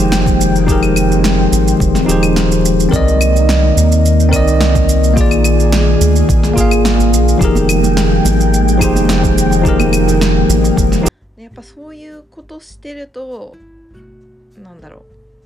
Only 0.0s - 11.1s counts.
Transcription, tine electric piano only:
0, 0, Header, 1, 2, 480
1, 0, Start_track
1, 0, Tempo, 560748
1, 582, Time_signature, 4, 2, 24, 8
1, 9488, End_track
2, 0, Start_track
2, 0, Title_t, "Tine electric piano"
2, 0, Program_c, 0, 4
2, 0, Control_c, 0, 64, 127
2, 0, Note_on_c, 0, 53, 88
2, 0, Note_on_c, 0, 63, 75
2, 0, Note_on_c, 0, 67, 82
2, 0, Note_on_c, 0, 68, 78
2, 0, Note_on_c, 0, 70, 91
2, 0, Note_on_c, 0, 72, 94
2, 541, Note_off_c, 0, 53, 0
2, 549, Note_off_c, 0, 63, 0
2, 554, Note_on_c, 0, 53, 80
2, 557, Note_off_c, 0, 67, 0
2, 564, Note_off_c, 0, 68, 0
2, 569, Note_on_c, 0, 63, 77
2, 572, Note_off_c, 0, 72, 0
2, 584, Note_on_c, 0, 67, 77
2, 601, Note_on_c, 0, 68, 82
2, 616, Note_off_c, 0, 70, 0
2, 616, Note_on_c, 0, 70, 94
2, 1741, Note_off_c, 0, 53, 0
2, 1748, Note_off_c, 0, 63, 0
2, 1750, Note_on_c, 0, 53, 87
2, 1756, Note_off_c, 0, 67, 0
2, 1764, Note_off_c, 0, 68, 0
2, 1764, Note_on_c, 0, 63, 81
2, 1771, Note_off_c, 0, 70, 0
2, 1781, Note_on_c, 0, 67, 80
2, 1797, Note_on_c, 0, 68, 77
2, 1811, Note_on_c, 0, 72, 93
2, 2458, Note_off_c, 0, 53, 0
2, 2465, Note_off_c, 0, 63, 0
2, 2472, Note_on_c, 0, 60, 85
2, 2474, Note_off_c, 0, 67, 0
2, 2482, Note_off_c, 0, 68, 0
2, 2489, Note_off_c, 0, 72, 0
2, 2492, Note_on_c, 0, 70, 80
2, 2511, Control_c, 0, 64, 0
2, 2511, Note_on_c, 0, 74, 84
2, 2533, Note_on_c, 0, 75, 95
2, 2649, Control_c, 0, 64, 127
2, 3659, Note_off_c, 0, 60, 0
2, 3669, Note_off_c, 0, 70, 0
2, 3672, Note_on_c, 0, 60, 84
2, 3679, Note_off_c, 0, 74, 0
2, 3690, Note_off_c, 0, 75, 0
2, 3693, Note_on_c, 0, 70, 74
2, 3713, Note_on_c, 0, 74, 85
2, 3733, Note_on_c, 0, 75, 96
2, 4379, Note_off_c, 0, 60, 0
2, 4390, Note_off_c, 0, 70, 0
2, 4398, Note_on_c, 0, 58, 84
2, 4400, Note_off_c, 0, 74, 0
2, 4410, Note_off_c, 0, 75, 0
2, 4417, Note_on_c, 0, 65, 76
2, 4433, Control_c, 0, 64, 0
2, 4435, Note_on_c, 0, 68, 76
2, 4457, Note_on_c, 0, 74, 92
2, 4588, Control_c, 0, 64, 127
2, 5582, Note_off_c, 0, 58, 0
2, 5592, Note_off_c, 0, 65, 0
2, 5592, Note_on_c, 0, 58, 89
2, 5601, Note_off_c, 0, 68, 0
2, 5612, Note_off_c, 0, 74, 0
2, 5613, Note_on_c, 0, 65, 77
2, 5633, Note_on_c, 0, 68, 82
2, 5654, Note_on_c, 0, 77, 96
2, 6300, Note_off_c, 0, 58, 0
2, 6310, Note_off_c, 0, 65, 0
2, 6316, Note_on_c, 0, 53, 88
2, 6320, Note_off_c, 0, 68, 0
2, 6329, Note_on_c, 0, 63, 75
2, 6330, Note_off_c, 0, 77, 0
2, 6346, Note_on_c, 0, 67, 79
2, 6352, Control_c, 0, 64, 0
2, 6360, Note_on_c, 0, 68, 78
2, 6373, Note_on_c, 0, 70, 97
2, 6514, Control_c, 0, 64, 127
2, 7502, Note_off_c, 0, 53, 0
2, 7508, Note_off_c, 0, 63, 0
2, 7511, Note_on_c, 0, 53, 87
2, 7516, Note_off_c, 0, 67, 0
2, 7523, Note_off_c, 0, 68, 0
2, 7526, Note_on_c, 0, 63, 81
2, 7530, Note_off_c, 0, 70, 0
2, 7539, Note_on_c, 0, 67, 80
2, 7554, Note_on_c, 0, 68, 80
2, 7570, Note_on_c, 0, 72, 96
2, 8219, Note_off_c, 0, 53, 0
2, 8226, Note_off_c, 0, 63, 0
2, 8232, Note_on_c, 0, 53, 87
2, 8233, Note_off_c, 0, 67, 0
2, 8240, Note_off_c, 0, 68, 0
2, 8246, Note_on_c, 0, 63, 83
2, 8248, Note_off_c, 0, 72, 0
2, 8263, Note_on_c, 0, 67, 82
2, 8278, Note_on_c, 0, 68, 83
2, 8291, Note_on_c, 0, 70, 102
2, 9419, Note_off_c, 0, 53, 0
2, 9427, Note_off_c, 0, 63, 0
2, 9431, Note_on_c, 0, 53, 85
2, 9435, Note_off_c, 0, 67, 0
2, 9443, Note_off_c, 0, 68, 0
2, 9445, Note_on_c, 0, 63, 84
2, 9449, Note_off_c, 0, 70, 0
2, 9461, Note_on_c, 0, 67, 79
2, 9488, Note_off_c, 0, 53, 0
2, 9488, Note_off_c, 0, 63, 0
2, 9488, Note_off_c, 0, 67, 0
2, 9488, End_track
0, 0, End_of_file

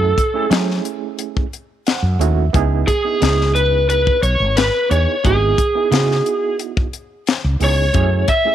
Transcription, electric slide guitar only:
0, 0, Header, 1, 2, 480
1, 0, Start_track
1, 0, Key_signature, 4, "minor"
1, 0, Tempo, 675676
1, 1802, Time_signature, 4, 2, 24, 8
1, 6072, End_track
2, 0, Start_track
2, 0, Title_t, "Electric slide guitar"
2, 0, Program_c, 0, 29
2, 0, Note_on_c, 0, 69, 79
2, 342, Note_off_c, 0, 69, 0
2, 2041, Note_on_c, 0, 68, 80
2, 2493, Note_off_c, 0, 68, 0
2, 2521, Note_on_c, 0, 71, 79
2, 2758, Note_off_c, 0, 71, 0
2, 2767, Note_on_c, 0, 71, 98
2, 3003, Note_off_c, 0, 71, 0
2, 3005, Note_on_c, 0, 73, 82
2, 3245, Note_on_c, 0, 71, 96
2, 3251, Note_off_c, 0, 73, 0
2, 3486, Note_off_c, 0, 71, 0
2, 3489, Note_on_c, 0, 73, 89
2, 3732, Note_off_c, 0, 73, 0
2, 3736, Note_on_c, 0, 68, 85
2, 4660, Note_off_c, 0, 68, 0
2, 5426, Note_on_c, 0, 73, 89
2, 5889, Note_on_c, 0, 76, 106
2, 5908, Note_off_c, 0, 73, 0
2, 6072, Note_off_c, 0, 76, 0
2, 6072, End_track
0, 0, End_of_file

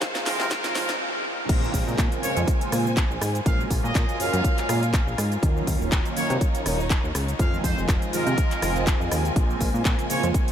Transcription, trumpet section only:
0, 0, Header, 1, 2, 480
1, 0, Start_track
1, 0, Key_signature, -5, "minor"
1, 0, Tempo, 491803
1, 1456, Time_signature, 4, 2, 24, 8
1, 10260, End_track
2, 0, Start_track
2, 0, Title_t, "Trumpet section"
2, 0, Program_c, 0, 61
2, 255, Note_on_c, 0, 70, 96
2, 932, Note_off_c, 0, 70, 0
2, 2178, Note_on_c, 0, 73, 95
2, 2342, Note_off_c, 0, 73, 0
2, 3377, Note_on_c, 0, 77, 97
2, 3542, Note_off_c, 0, 77, 0
2, 3747, Note_on_c, 0, 75, 96
2, 4074, Note_off_c, 0, 75, 0
2, 4096, Note_on_c, 0, 77, 93
2, 4773, Note_off_c, 0, 77, 0
2, 6018, Note_on_c, 0, 73, 93
2, 6182, Note_off_c, 0, 73, 0
2, 7220, Note_on_c, 0, 77, 96
2, 7384, Note_off_c, 0, 77, 0
2, 7460, Note_on_c, 0, 72, 98
2, 7624, Note_off_c, 0, 72, 0
2, 7939, Note_on_c, 0, 70, 93
2, 8614, Note_off_c, 0, 70, 0
2, 9858, Note_on_c, 0, 73, 94
2, 10023, Note_off_c, 0, 73, 0
2, 10260, End_track
0, 0, End_of_file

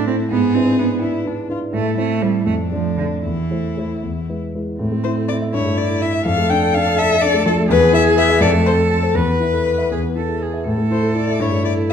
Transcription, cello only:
0, 0, Header, 1, 2, 480
1, 0, Start_track
1, 0, Key_signature, 0, "minor"
1, 0, Tempo, 476569
1, 313, Time_signature, 6, 3, 24, 8
1, 2237, Tempo, 511945
1, 5117, Tempo, 478469
1, 7997, Tempo, 497100
1, 11626, End_track
2, 0, Start_track
2, 0, Title_t, "Cello"
2, 0, Program_c, 0, 42
2, 70, Note_on_c, 0, 60, 84
2, 150, Note_off_c, 0, 60, 0
2, 313, Note_on_c, 0, 59, 94
2, 547, Note_on_c, 0, 60, 95
2, 562, Note_off_c, 0, 59, 0
2, 791, Note_on_c, 0, 59, 83
2, 806, Note_off_c, 0, 60, 0
2, 1030, Note_off_c, 0, 59, 0
2, 1754, Note_on_c, 0, 57, 89
2, 1977, Note_off_c, 0, 57, 0
2, 1988, Note_on_c, 0, 57, 91
2, 2235, Note_on_c, 0, 55, 80
2, 2249, Note_off_c, 0, 57, 0
2, 2453, Note_off_c, 0, 55, 0
2, 2459, Note_on_c, 0, 57, 83
2, 2534, Note_off_c, 0, 57, 0
2, 2709, Note_on_c, 0, 53, 74
2, 2936, Note_off_c, 0, 53, 0
2, 2942, Note_on_c, 0, 50, 66
2, 3017, Note_off_c, 0, 50, 0
2, 3191, Note_on_c, 0, 52, 66
2, 3912, Note_off_c, 0, 52, 0
2, 4649, Note_on_c, 0, 60, 73
2, 5319, Note_off_c, 0, 60, 0
2, 5362, Note_on_c, 0, 64, 77
2, 6066, Note_off_c, 0, 64, 0
2, 6081, Note_on_c, 0, 69, 96
2, 7488, Note_off_c, 0, 69, 0
2, 7519, Note_on_c, 0, 68, 120
2, 8234, Note_on_c, 0, 69, 103
2, 8248, Note_off_c, 0, 68, 0
2, 8966, Note_on_c, 0, 71, 80
2, 8980, Note_off_c, 0, 69, 0
2, 9635, Note_off_c, 0, 71, 0
2, 9687, Note_on_c, 0, 68, 64
2, 9765, Note_off_c, 0, 68, 0
2, 9928, Note_on_c, 0, 69, 62
2, 10175, Note_on_c, 0, 68, 58
2, 10189, Note_off_c, 0, 69, 0
2, 10413, Note_off_c, 0, 68, 0
2, 10417, Note_on_c, 0, 69, 84
2, 11137, Note_on_c, 0, 64, 73
2, 11151, Note_off_c, 0, 69, 0
2, 11626, Note_off_c, 0, 64, 0
2, 11626, End_track
0, 0, End_of_file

